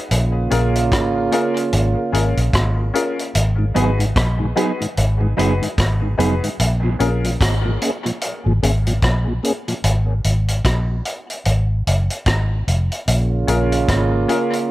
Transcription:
0.11 fingered electric bass A#1, trombone section C#3 A#3 F4, closed hi-hat
0.50 fingered electric bass A#1, upright piano C#4 F4 G#4 A#4, closed hi-hat
0.76 closed hi-hat
0.92 fingered electric bass G#1, kick, cross-stick, closed hi-hat
1.32 upright piano C#4 F4 G#4 A#4, closed hi-hat
1.57 closed hi-hat
1.73 fingered electric bass G#1, closed hi-hat
1.97 upright piano G#4 A#4
2.12 fingered electric bass G#1, upright piano C#4 F4 G#4 A#4, closed hi-hat
2.37 fingered electric bass A#1, closed hi-hat
2.53 fingered electric bass G#1, kick, cross-stick, closed hi-hat
2.94 upright piano C#4 F4 G#4 A#4, closed hi-hat
3.19 closed hi-hat
3.35 fingered electric bass G#1, closed hi-hat
3.58 tonewheel organ G#2 D#3
3.74 fingered electric bass G#1, clean electric guitar F#3 B3 D#4 G#4, tonewheel organ B3 F#4 G#4, upright piano D#4 F#4 G#4 B4, closed hi-hat
3.99 tonewheel organ G#2 D#3, closed hi-hat
4.16 fingered electric bass A#1, kick, cross-stick, closed hi-hat
4.39 tonewheel organ G#2 D#3
4.56 clean electric guitar F#3 B3 D#4 G#4, tonewheel organ B3 F#4 G#4, upright piano D#4 F#4 G#4 B4, closed hi-hat
4.80 tonewheel organ G#2 D#3, closed hi-hat
4.97 fingered electric bass G#1, closed hi-hat
5.21 tonewheel organ G#2 D#3, upright piano G#4 B4
5.37 fingered electric bass F#1, clean electric guitar F#3 B3 D#4 G#4, tonewheel organ B3 F#4 G#4, upright piano D#4 F#4 G#4 B4, closed hi-hat
5.61 tonewheel organ G#2 D#3, closed hi-hat
5.78 fingered electric bass G#1, kick, cross-stick, closed hi-hat
6.02 tonewheel organ G#2 D#3
6.18 fingered electric bass F1, clean electric guitar F#3 B3 D#4 G#4, tonewheel organ B3 F#4 G#4, upright piano D#4 F#4 G#4 B4, closed hi-hat
6.43 tonewheel organ G#2 D#3, closed hi-hat
6.60 fingered electric bass A#1, closed hi-hat
6.84 tonewheel organ A#2 F3
6.99 fingered electric bass A#1, tonewheel organ A#3 C#4 G#4, upright piano C#4 F4 G#4 A#4, closed hi-hat
7.24 tonewheel organ A#2 F3, closed hi-hat
7.41 fingered electric bass G#1, kick, cross-stick, closed hi-hat
7.65 tonewheel organ A#2 F3
7.82 tonewheel organ A#3 C#4 G#4, closed hi-hat
8.05 tonewheel organ A#2 F3, closed hi-hat
8.21 closed hi-hat
8.46 fingered electric bass G#1, tonewheel organ A#2 F3
8.63 fingered electric bass G#1, tonewheel organ A#3 C#4 G#4, closed hi-hat
8.87 tonewheel organ A#2 F3, closed hi-hat
9.02 fingered electric bass A#1, kick, cross-stick, closed hi-hat
9.27 tonewheel organ A#2 F3
9.43 tonewheel organ A#3 C#4 G#4, closed hi-hat
9.68 tonewheel organ A#2 F3, closed hi-hat
9.84 fingered electric bass G#1, closed hi-hat
10.24 fingered electric bass G#1, closed hi-hat
10.48 closed hi-hat
10.65 fingered electric bass A#1, kick, cross-stick, closed hi-hat
11.05 closed hi-hat
11.30 closed hi-hat
11.45 fingered electric bass G#1, closed hi-hat
11.87 fingered electric bass F#1, closed hi-hat
12.10 closed hi-hat
12.26 fingered electric bass G#1, kick, cross-stick, closed hi-hat
12.68 fingered electric bass F1, closed hi-hat
12.92 closed hi-hat
13.08 fingered electric bass A#1, trombone section C#3 A#3 F4, closed hi-hat
13.47 fingered electric bass A#1, upright piano C#4 F4 G#4 A#4, closed hi-hat
13.72 closed hi-hat
13.88 fingered electric bass G#1, kick, cross-stick, closed hi-hat
14.28 upright piano C#4 F4 G#4 A#4, closed hi-hat
14.53 closed hi-hat

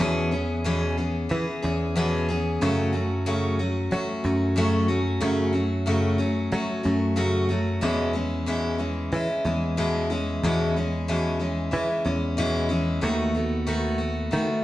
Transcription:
0.00 steel-string acoustic guitar E2 B2 E3 B3 C#4 G#4, picked electric bass E2
0.31 steel-string acoustic guitar E3 B3 C#4 G#4
0.64 steel-string acoustic guitar E2 B2 E3 B3 C#4 G#4
0.97 steel-string acoustic guitar E3 B3 C#4 G#4
1.29 steel-string acoustic guitar E3 B3 C#4 G#4, picked electric bass E3
1.62 picked electric bass E2, steel-string acoustic guitar E3 B3 C#4 G#4
1.96 steel-string acoustic guitar E2 B2 E3 B3 C#4 G#4
2.29 steel-string acoustic guitar E3 B3 C#4 G#4
2.61 steel-string acoustic guitar F#2 C#3 F#3 A3 C#4 F#4, picked electric bass F#2
2.93 steel-string acoustic guitar F#3 A3 C#4 F#4
3.26 steel-string acoustic guitar F#2 C#3 F#3 A3 C#4 F#4
3.59 steel-string acoustic guitar F#3 C#4 F#4
3.91 steel-string acoustic guitar F#3 A3 C#4 F#4, picked electric bass F#3
4.24 picked electric bass F#2, steel-string acoustic guitar F#3 A3 C#4 F#4
4.56 steel-string acoustic guitar F#2 C#3 F#3 A3 C#4 F#4
4.88 steel-string acoustic guitar F#3 A3 C#4 F#4
5.20 steel-string acoustic guitar F#2 C#3 F#3 A3 C#4 F#4, picked electric bass F#2
5.53 steel-string acoustic guitar F#3 A3 C#4 F#4
5.86 steel-string acoustic guitar F#2 C#3 F#3 A3 C#4 F#4
6.18 steel-string acoustic guitar F#3 A3 C#4 F#4
6.52 steel-string acoustic guitar F#3 A3 C#4 F#4, picked electric bass F#3
6.83 picked electric bass F#2, steel-string acoustic guitar F#3 A3 C#4 F#4
7.16 steel-string acoustic guitar F#2 C#3 F#3 A3 C#4 F#4
7.49 steel-string acoustic guitar F#3 A3 C#4 F#4
7.81 steel-string acoustic guitar E2 B2 E3 G#3 C#4 E4, picked electric bass E2
8.13 steel-string acoustic guitar E3 G#3 C#4 E4
8.46 steel-string acoustic guitar E2 B2 E3 G#3 C#4 E4
8.78 steel-string acoustic guitar E3 G#3 C#4 E4
9.12 steel-string acoustic guitar E3 G#3 C#4 E4, picked electric bass E3
9.45 picked electric bass E2, steel-string acoustic guitar E3 G#3 C#4 E4
9.77 steel-string acoustic guitar E2 B2 E3 G#3 C#4 E4
10.10 steel-string acoustic guitar E3 G#3 C#4 E4
10.43 steel-string acoustic guitar E2 B2 E3 G#3 C#4 E4, picked electric bass E2
10.76 steel-string acoustic guitar E3 G#3 C#4 E4
11.08 steel-string acoustic guitar E2 B2 E3 G#3 C#4 E4
11.39 steel-string acoustic guitar E3 G#3 C#4 E4
11.71 steel-string acoustic guitar E3 G#3 C#4 E4, picked electric bass E3
12.04 picked electric bass E2, steel-string acoustic guitar E3 G#3 C#4 E4
12.37 steel-string acoustic guitar E2 B2 E3 G#3 C#4 E4
12.69 steel-string acoustic guitar E3 G#3 C#4 E4
13.01 picked electric bass D#2, steel-string acoustic guitar D#3 A3 B3 F#4
13.35 steel-string acoustic guitar A3 B3 F#4
13.67 steel-string acoustic guitar D#3 A3 B3 F#4
13.98 steel-string acoustic guitar A3 B3 F#4
14.31 steel-string acoustic guitar D#3 A3 B3 F#4, picked electric bass D#3

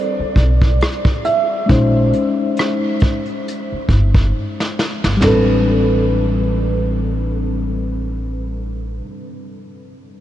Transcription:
Already playing: reed electric piano G3 C4 D4 A4, felt piano D5
0.19 muted upright bass stroke
0.36 upright bass B1, kick, closed hi-hat
0.61 kick
0.81 cross-stick, closed hi-hat
1.05 kick
1.25 felt piano E5, closed hi-hat
1.66 upright bass A#1, reed electric piano G#3 C#4 D#4, kick, closed hi-hat
1.71 reed electric piano C5
2.13 closed hi-hat
2.57 cross-stick, closed hi-hat
3.00 kick, closed hi-hat
3.25 closed hi-hat
3.48 closed hi-hat
3.72 muted upright bass stroke
3.89 upright bass G1, kick, closed hi-hat
4.14 kick
4.60 snare
4.79 snare
5.04 upright bass G1, snare
5.17 reed electric piano G3 C4
5.22 upright bass A1, reed electric piano D4, felt piano A4, snare, floor tom, ride bell
5.28 reed electric piano B4

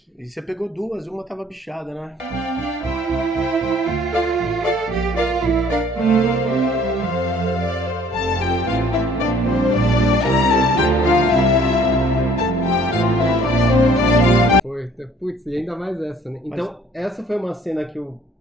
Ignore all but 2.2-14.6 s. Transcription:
Already playing: cello section B3, violin section F5 G5
2.31 double bass section B1, cello section C4, viola section D5, violin section F5 G5
2.57 double bass section B1, cello section D4, viola section D5, violin section F5 G5
2.83 double bass section C2, cello section E4, viola section C5, violin section E5 G5
3.10 double bass section C2, viola section C5, violin section E5 G5
3.35 double bass section C2, viola section C5, violin section E5 G5
3.61 double bass section C2, viola section C5, violin section E5 G5
3.87 double bass section D2, cello section F4
4.12 viola section A4, violin section D5 F5
4.39 double bass section A1
4.65 viola section A4, cello section A4, violin section D5 F5
4.92 double bass section A#1, cello section G4
5.16 cello section F4, viola section A#4, violin section D5 F5
5.43 double bass section A#1, cello section E4
5.69 cello section D4, viola section A#4, violin section D5 F5
5.96 double bass section C2, cello section A3, viola section A4, violin section C5 F5
6.23 cello section A#3
6.49 cello section C4, viola section G4, violin section C5 E5
6.77 cello section G3
7.04 double bass section F2, cello section F3, viola section A4, violin section C5 F5
7.59 violin section D5
7.85 violin section C5
8.13 double bass section F1, cello section F2, violin section A4 A5
8.39 viola section F3 C4, violin section G4 G5
8.66 double bass section A1, cello section A2, viola section E3 C4, violin section F4 F5
8.92 viola section E3 C4, violin section E4 E5
9.19 double bass section A#1, cello section A#2, violin section D4 D5
9.45 viola section G3 D4, violin section C4 C5
9.71 double bass section A#1, cello section A#2, violin section D4 D5
9.97 viola section G3 D4
10.24 double bass section C2, cello section C3, viola section G3 E4, violin section A#4 A#5
10.50 viola section G3 E4, violin section A4 A5
10.77 double bass section D2, cello section D3, viola section F3 F4, violin section G4 G5
11.03 viola section F3 F4, violin section F4 F5
11.31 double bass section C2, cello section C3, viola section G3 C4, violin section E4 E5
11.58 viola section G3 C4
11.85 double bass section C2, cello section C3
12.13 viola section G3 C4
12.39 double bass section F1, cello section F2, violin section A4 A5
12.65 viola section F3 C4, violin section G4 G5
12.92 double bass section A1, cello section A2, viola section E3 C4, violin section F4 F5
13.19 viola section E3 C4, violin section E4 E5
13.44 double bass section A#1, cello section A#2, violin section D4 D5
13.71 viola section G3 D4, violin section C4 C5
13.97 double bass section A#1, cello section A#2, violin section D4 D5
14.23 viola section G3 D4, violin section F4 F5
14.50 double bass section B1, cello section B2, viola section G3 D4, violin section G4 G5

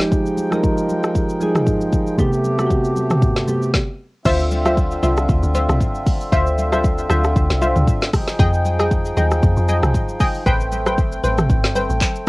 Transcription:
Already playing: synth keys F3 G#3 D#4 G4, harmonium F3 G#3 D#4 G5
0.00 snare, shaker
0.12 kick, low conga, shaker
0.26 shaker
0.37 high conga, shaker
0.51 synth keys F3 G#3 D#4 A#4, cross-stick, high conga, shaker
0.64 kick, shaker
0.78 shaker
0.89 high conga, shaker
1.03 cross-stick, shaker
1.15 kick, shaker
1.29 shaker
1.40 synth keys F3 G#3 D#4 G#4, high conga, shaker
1.55 cross-stick, mid tom, shaker
1.67 kick, high conga, shaker
1.81 shaker
1.93 kick, high conga, low conga, shaker
2.07 shaker
2.18 synth keys C3 A3 B3 G4, harmonium C3 A3 G4, kick, low conga, shaker
2.33 shaker
2.44 high conga, shaker
2.58 synth keys C3 A3 B3 F#4, cross-stick, high conga, shaker
2.67 synth keys G4, kick, shaker
2.85 shaker
2.96 high conga, shaker
3.10 cross-stick, mid tom, shaker
3.22 kick, low conga, shaker
3.36 snare, shaker
3.47 synth keys C3 A3 B3 G4, high conga, shaker
3.62 shaker
3.74 kick, snare
4.25 log drum bass D2, harmonium D3 C4 F4 E5, synth stab F4 C5 E5, kick, crash, low conga, shaker
4.40 shaker
4.51 high conga, shaker
4.65 synth stab F4 C5 E5, cross-stick, high conga, shaker
4.77 kick, shaker
4.91 shaker
5.03 log drum bass C2, synth stab F4 C5 E5, high conga, shaker
5.17 cross-stick, shaker
5.29 log drum bass D2, kick, low conga, shaker
5.43 log drum bass D2, shaker
5.55 synth stab F4 C5 E5, high conga, shaker
5.69 log drum bass C2, cross-stick, mid tom, shaker
5.80 kick, high conga, shaker
5.95 shaker
6.06 kick, open hi-hat, high conga, low conga, shaker
6.21 shaker
6.32 log drum bass D2, synth stab F4 C5 E5, kick, low conga, shaker
6.47 shaker
6.58 high conga, shaker
6.72 synth stab F4 C5 E5, cross-stick, high conga, shaker
6.84 kick, shaker
6.98 shaker
7.10 log drum bass D2, synth stab F4 C5 E5, cross-stick, high conga, shaker
7.24 cross-stick, shaker
7.36 log drum bass D2, kick, low conga, shaker
7.50 log drum bass C2, snare, shaker
7.61 synth stab F4 C5 E5, high conga, shaker
7.76 log drum bass D2, mid tom, shaker
7.87 kick, high conga, shaker
8.02 snare, shaker
8.13 harmonium F3 D#4 G#4 G5, kick, cross-stick, open hi-hat, high conga, low conga, shaker
8.28 snare, shaker
8.39 log drum bass F2, synth stab G#4 D#5 G5, kick, low conga, shaker
8.54 shaker
8.65 high conga, shaker
8.79 synth stab G#4 D#5 G5, cross-stick, high conga, shaker
8.91 kick, shaker
9.05 shaker
9.17 log drum bass D#2, synth stab G#4 D#5 G5, high conga, shaker
9.31 cross-stick, shaker
9.43 log drum bass F2, kick, low conga, shaker
9.57 log drum bass F2, shaker
9.68 synth stab G#4 D#5 G5, high conga, shaker
9.83 log drum bass C2, cross-stick, mid tom, shaker
9.94 kick, high conga, shaker
10.09 shaker
10.20 synth stab G#4 D#5 G5, kick, open hi-hat, high conga, low conga, shaker
10.35 shaker
10.46 log drum bass A1, harmonium A3 C4, synth stab B4 C5 G5, kick, low conga, shaker
10.61 shaker
10.72 high conga, shaker
10.86 synth stab B4 C5 G5, cross-stick, high conga, shaker
10.98 kick, shaker
11.12 shaker
11.24 log drum bass A1, synth stab B4 C5 G5, high conga, shaker
11.38 cross-stick, mid tom, shaker
11.50 log drum bass A1, kick, low conga, shaker
11.64 log drum bass G1, snare, shaker
11.75 synth stab B4 C5 G5, high conga, shaker
11.90 log drum bass A1, shaker
12.01 kick, clap, high conga, shaker
12.16 shaker

